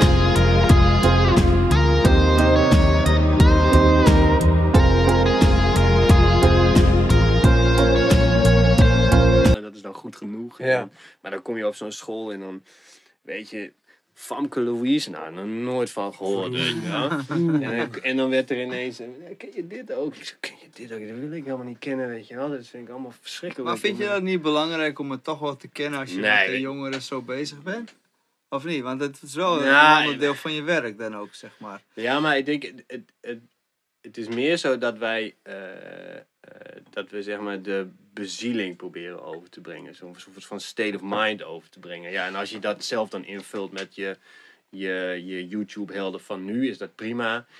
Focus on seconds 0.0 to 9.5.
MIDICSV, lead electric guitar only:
0, 0, Header, 1, 2, 480
1, 0, Start_track
1, 0, Key_signature, -4, "minor"
1, 0, Tempo, 674309
1, 1456, Time_signature, 4, 2, 24, 8
1, 6792, End_track
2, 0, Start_track
2, 0, Title_t, "Lead electric guitar"
2, 0, Program_c, 0, 29
2, 0, Note_on_c, 0, 68, 78
2, 253, Note_off_c, 0, 68, 0
2, 256, Note_on_c, 0, 70, 83
2, 448, Note_off_c, 0, 70, 0
2, 457, Note_on_c, 0, 70, 55
2, 499, Note_off_c, 0, 70, 0
2, 502, Note_on_c, 0, 68, 68
2, 950, Note_off_c, 0, 68, 0
2, 1223, Note_on_c, 0, 70, 65
2, 1463, Note_on_c, 0, 72, 73
2, 1466, Note_off_c, 0, 70, 0
2, 1818, Note_off_c, 0, 72, 0
2, 1821, Note_on_c, 0, 73, 72
2, 2153, Note_off_c, 0, 73, 0
2, 2178, Note_on_c, 0, 75, 82
2, 2242, Note_off_c, 0, 75, 0
2, 2423, Note_on_c, 0, 72, 67
2, 2907, Note_off_c, 0, 72, 0
2, 2907, Note_on_c, 0, 70, 67
2, 3111, Note_off_c, 0, 70, 0
2, 3381, Note_on_c, 0, 70, 85
2, 3713, Note_off_c, 0, 70, 0
2, 3743, Note_on_c, 0, 68, 73
2, 4104, Note_off_c, 0, 68, 0
2, 4106, Note_on_c, 0, 70, 74
2, 4344, Note_off_c, 0, 70, 0
2, 4347, Note_on_c, 0, 68, 72
2, 4792, Note_off_c, 0, 68, 0
2, 5057, Note_on_c, 0, 70, 74
2, 5299, Note_off_c, 0, 70, 0
2, 5302, Note_on_c, 0, 72, 91
2, 5662, Note_off_c, 0, 72, 0
2, 5665, Note_on_c, 0, 73, 89
2, 6015, Note_off_c, 0, 73, 0
2, 6023, Note_on_c, 0, 73, 89
2, 6266, Note_off_c, 0, 73, 0
2, 6277, Note_on_c, 0, 72, 84
2, 6792, Note_off_c, 0, 72, 0
2, 6792, End_track
0, 0, End_of_file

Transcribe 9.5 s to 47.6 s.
En dat is dan goed genoeg. En Ja. maar dan kom je op zo'n school en dan, weet je, Famke Louise, nou, nog nooit van gehoord, weet je wel. En, dan- en dan werd er ineens, eh, ken je dit ook? Ik zei, ken je dit ook? Dat wil ik helemaal niet kennen, weet je wel. Dat vind ik allemaal verschrikkelijk. Maar vind je dat niet belangrijk om het toch wel te kennen als je Nee. met de jongeren zo bezig bent? Of niet? Want het is wel een onderdeel van je werk dan ook, zeg maar. Ja, maar ik denk, het, het, het, het is meer zo dat wij, eh, eh, dat we zeg maar de bezieling proberen over te brengen. Zo'n soort van state of mind over te brengen. Ja, en als je dat zelf dan invult met je, je, je YouTube-helden van nu, is dat prima.